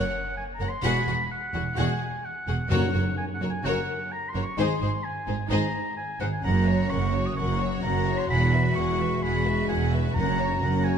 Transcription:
Already playing: viola section A#4, violin section C#5 F#5, oboe F#5
0.37 oboe G#5
0.55 oboe A#5
0.60 double bass section F#1, cello section F#2, viola section A#4, violin section C#5 F#5
0.69 oboe C6
0.83 double bass section E1, cello section E2, french horn section G#3 F#4, viola section F#4, violin section G#4 F#5, oboe B5
1.07 double bass section E1, cello section E2, viola section F#4, violin section G#4 F#5
1.31 oboe F#5
1.53 double bass section E1, cello section E2, viola section F#4, violin section G#4 F#5
1.77 double bass section E1, cello section E2, french horn section G#3 F#4, viola section F#4, violin section G#4 F#5, oboe G#5
2.25 oboe F#5
2.48 double bass section E1, cello section E2, viola section F#4, violin section G#4 F#5
2.70 double bass section F#1, cello section F#2, timpani F#2, french horn section A#3 F#4, viola section F#4, violin section A#4 C#5, oboe F#5
2.94 double bass section F#1, cello section F#2, viola section F#4, violin section A#4 C#5
3.17 oboe G#5
3.34 oboe F#5
3.40 double bass section F#1, cello section F#2, viola section F#4, violin section A#4 C#5
3.50 oboe G#5
3.64 double bass section F#1, cello section F#2, french horn section A#3 F#4, viola section F#4, violin section A#4 C#5, oboe F#5
4.12 oboe A#5
4.29 oboe C6
4.34 double bass section F#1, cello section F#2, viola section F#4, violin section A#4 C#5
4.43 oboe C#6
4.57 double bass section G#1, cello section G#2, french horn section G#3 D#4, viola section D#4, violin section G#4 C5, oboe C6
4.81 double bass section G#1, cello section G#2, viola section D#4, violin section G#4 C5
5.04 oboe G#5
5.27 double bass section G#1, cello section G#2, viola section D#4, violin section G#4 C5
5.50 double bass section G#1, cello section G#2, french horn section G#3 D#4, viola section D#4, violin section G#4 C5, oboe A#5
5.97 oboe G#5
6.20 double bass section G#1, cello section G#2, viola section D#4, violin section G#4 C5, oboe F#5
6.33 oboe G#5
6.43 double bass section F#1, cello section F#2, french horn section F#3 F#4, viola section C#4, violin section A#4 F#5, oboe A#5
6.66 viola section F#4, violin section C#5
6.90 double bass section F#1, cello section F#2, viola section C#4, violin section A#4 F#5, oboe C#6
7.12 viola section F#4, violin section C#5
7.26 oboe D#6
7.36 double bass section F#1, cello section F#2, viola section C#4, violin section A#4 F#5, oboe C#6
7.59 viola section F#4, violin section C#5
7.83 double bass section F#1, cello section F#2, viola section C#4, violin section A#4 F#5, oboe A#5
8.06 viola section F#4, violin section C#5
8.18 oboe C6
8.28 double bass section E1, cello section E2, french horn section G#3, viola section E4, violin section G#4 F#5, oboe B5
8.52 viola section F#4, violin section B4 E5
8.75 double bass section E1, cello section E2, viola section E4, violin section G#4 F#5, oboe C#6
9.00 viola section F#4, violin section B4 E5
9.22 double bass section E1, cello section E2, viola section E4, violin section G#4 F#5, oboe B5
9.46 viola section F#4, violin section B4 E5
9.68 double bass section E1, cello section E2, viola section E4, violin section G#4 F#5, oboe G#5
9.93 viola section F#4, violin section B4 E5
10.14 double bass section F#1, timpani F#2, cello section F#2, french horn section C#4 F#4, viola section C#4, violin section A#4 F#5, oboe A#5
10.39 viola section F#4, violin section C#5
10.62 double bass section F#1, cello section F#2, viola section C#4, violin section A#4 F#5
10.84 viola section F#4, violin section C#5, oboe G#5

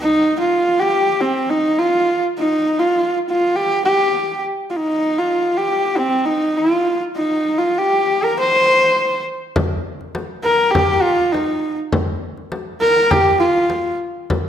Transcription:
0.00 horsehead fiddle D#4
0.39 horsehead fiddle F4
0.79 horsehead fiddle G4
1.20 horsehead fiddle C4
1.50 horsehead fiddle D#4
1.79 horsehead fiddle F4
2.38 horsehead fiddle D#4
2.79 horsehead fiddle F4
3.29 horsehead fiddle F4
3.56 horsehead fiddle G4
3.84 horsehead fiddle G4
4.70 horsehead fiddle F4
4.76 horsehead fiddle D#4
5.19 horsehead fiddle F4
5.57 horsehead fiddle G4
5.97 horsehead fiddle C4
6.26 horsehead fiddle D#4
6.57 horsehead fiddle F4
7.16 horsehead fiddle D#4
7.58 horsehead fiddle F4
7.78 horsehead fiddle G4
8.24 horsehead fiddle A#4
8.40 horsehead fiddle C5
9.56 frame drum
10.01 frame drum
10.15 frame drum
10.44 horsehead fiddle A#4, frame drum
10.71 horsehead fiddle G4
10.75 frame drum
11.02 horsehead fiddle F4
11.19 frame drum
11.32 horsehead fiddle D#4, frame drum
11.92 frame drum
12.37 frame drum
12.52 frame drum
12.81 horsehead fiddle A#4, frame drum
13.10 horsehead fiddle G4, frame drum
13.40 horsehead fiddle F4
13.56 frame drum
13.70 frame drum
14.30 frame drum

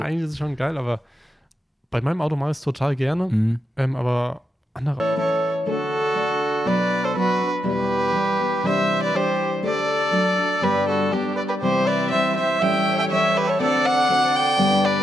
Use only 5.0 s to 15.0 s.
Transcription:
Already playing: nylon-string guitar A2 E3 A3 C#4 E4, trumpet A4, violin C#5
5.16 nylon-string guitar E3 A3 C#4 E4, trumpet A4, violin C#5
5.66 nylon-string guitar D3 A3 D4 F#4, trumpet F#4, violin A4
6.15 nylon-string guitar D3 A3 D4 F#4
6.66 nylon-string guitar B2 F#3 B3 D4 F#4, trumpet B4, violin D5
7.04 trumpet A4, violin C5
7.15 nylon-string guitar F#3 B3 D4 F#4, trumpet F#4, violin B4
7.40 nylon-string guitar D4 F#4
7.63 nylon-string guitar E2 B2 E3 G3 B3 G4, violin B4
7.69 trumpet G4
8.14 nylon-string guitar E3 G3 B3 G4
8.40 nylon-string guitar E3 G3 B3 G4
8.63 nylon-string guitar C3 E3 G3 D4 G4, trumpet C5, violin E5
9.03 trumpet B4, violin D5
9.13 nylon-string guitar E3 G3 D4 G4, trumpet G4, violin C5
9.63 nylon-string guitar D3 A3 D4 G4, trumpet A4, violin D5
10.11 nylon-string guitar F#3 A3 D4 F#4
10.36 nylon-string guitar A3 D4 F#4
10.62 nylon-string guitar G2 D3 G3 B3 D4 G4, trumpet G4, violin B4
10.88 trumpet F#4, violin A4
11.12 nylon-string guitar G3 B3 D4 G4, trumpet D4, violin G4
11.35 trumpet B4, violin D5
11.48 trumpet G4, violin B4
11.60 nylon-string guitar C3 E3 G3 C4 E4, violin section C4 G4 E5, trumpet G4, violin C5
11.86 trumpet B4, violin D5
12.11 nylon-string guitar E3 G3 C4 E4, trumpet C5, violin E5
12.35 nylon-string guitar G3 C4 E4, trumpet C5, violin E5
12.60 nylon-string guitar A2 E3 G3 C#4 E4, violin section A3 G4 C#5, trumpet E5, violin G5
12.98 trumpet E5, violin G5
13.10 nylon-string guitar E3 G3 C#4 E4, trumpet C#5, violin E5
13.36 trumpet G4, violin B4
13.47 trumpet A4, violin C#5
13.59 nylon-string guitar D3 A3 C4 F#4, violin section D4 C5 F#5, trumpet A4, violin D5
13.85 trumpet D5, violin F#5
14.09 nylon-string guitar D3 A3 C4 F#4
14.35 trumpet D5, violin G5
14.58 nylon-string guitar G2 D3 G3 B3 D4 G4, violin section G3 D4 B4
14.85 trumpet B4, violin D5

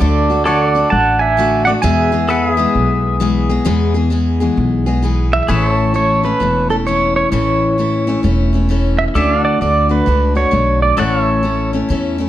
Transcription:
0.00 upright bass D2, steel-string acoustic guitar D3 A3 D4 F#4, pedal steel guitar A4 D5
0.30 steel-string acoustic guitar A3 D4 F#4
0.45 steel-string acoustic guitar D3 A3 D4 F#4, pedal steel guitar A4 C#5 D5 F#5
0.67 pedal steel guitar D5
0.75 steel-string acoustic guitar A3 D4 F#4
0.90 upright bass A1, pedal steel guitar F#5 A5
1.19 pedal steel guitar E5 G#5
1.37 steel-string acoustic guitar D3 A3 D4 F#4
1.65 steel-string acoustic guitar A3 D4 F#4, pedal steel guitar D5 F#5
1.82 steel-string acoustic guitar E2 B2 E3 G#3 B3 G#4, upright bass E2, pedal steel guitar E5 G#5
2.12 steel-string acoustic guitar E3 G#3 B3 G#4
2.28 steel-string acoustic guitar E3 G#3 B3 G#4, pedal steel guitar A4 B4 F#5
2.49 pedal steel guitar G#4
2.55 steel-string acoustic guitar E3 G#3 B3 G#4, pedal steel guitar E5
2.75 upright bass B1
3.20 steel-string acoustic guitar E3 G#3 B3 G#4
3.49 steel-string acoustic guitar E3 G#3 B3 G#4
3.65 steel-string acoustic guitar E2 B2 E3 G#3 B3 G#4, upright bass E2
3.94 steel-string acoustic guitar E3 G#3 B3 G#4
4.10 steel-string acoustic guitar E3 G#3 B3 G#4
4.40 steel-string acoustic guitar E3 G#3 B3 G#4
4.57 upright bass B1
4.86 steel-string acoustic guitar E3 G#3 B3 G#4
5.02 steel-string acoustic guitar E3 G#3 B3 G#4
5.33 pedal steel guitar E5
5.48 upright bass A1, steel-string acoustic guitar A2 E3 A3 C#4 E4, pedal steel guitar G#4 B4 C#5 E5
5.69 pedal steel guitar A4
5.75 pedal steel guitar C#5
5.94 steel-string acoustic guitar E3 A3 C#4 E4, pedal steel guitar C#5
6.23 steel-string acoustic guitar A3 C#4 E4, pedal steel guitar B4
6.40 upright bass E1, steel-string acoustic guitar E3 A3 C#4 E4
6.70 steel-string acoustic guitar A3 C#4 E4, pedal steel guitar A4
6.86 steel-string acoustic guitar E3 A3 C#4 E4, pedal steel guitar C#5
7.16 pedal steel guitar C#5
7.32 upright bass A1, steel-string acoustic guitar A2 E3 A3 C#4 E4, pedal steel guitar C#5
7.78 steel-string acoustic guitar E3 A3 C#4 E4
8.07 steel-string acoustic guitar A3 C#4 E4
8.23 upright bass E1, steel-string acoustic guitar E3 A3 C#4 E4
8.53 steel-string acoustic guitar A3 C#4 E4
8.69 steel-string acoustic guitar E3 A3 C#4 E4
8.99 pedal steel guitar E5
9.15 upright bass D2, steel-string acoustic guitar D3 A3 D4 F#4, pedal steel guitar C#4 A4 D5 E5
9.36 pedal steel guitar D4
9.42 pedal steel guitar D5 F#5
9.61 upright bass D2, steel-string acoustic guitar D3 A3 D4 F#4, pedal steel guitar D5
9.89 steel-string acoustic guitar A3 D4 F#4, pedal steel guitar B4
10.06 upright bass C#2, steel-string acoustic guitar D3 A3 D4 F#4
10.35 steel-string acoustic guitar A3 D4 F#4, pedal steel guitar C#5
10.51 upright bass B1, steel-string acoustic guitar D3 A3 D4 F#4
10.82 pedal steel guitar D5
10.97 upright bass A1, steel-string acoustic guitar A2 E3 A3 C#4 E4, pedal steel guitar A4 C#5 D5 F#5
11.19 pedal steel guitar C#5
11.24 pedal steel guitar E5
11.43 steel-string acoustic guitar E3 A3 C#4 E4
11.73 steel-string acoustic guitar A3 C#4 E4
11.89 upright bass E2, steel-string acoustic guitar E3 A3 C#4 E4
12.18 steel-string acoustic guitar A3 C#4 E4

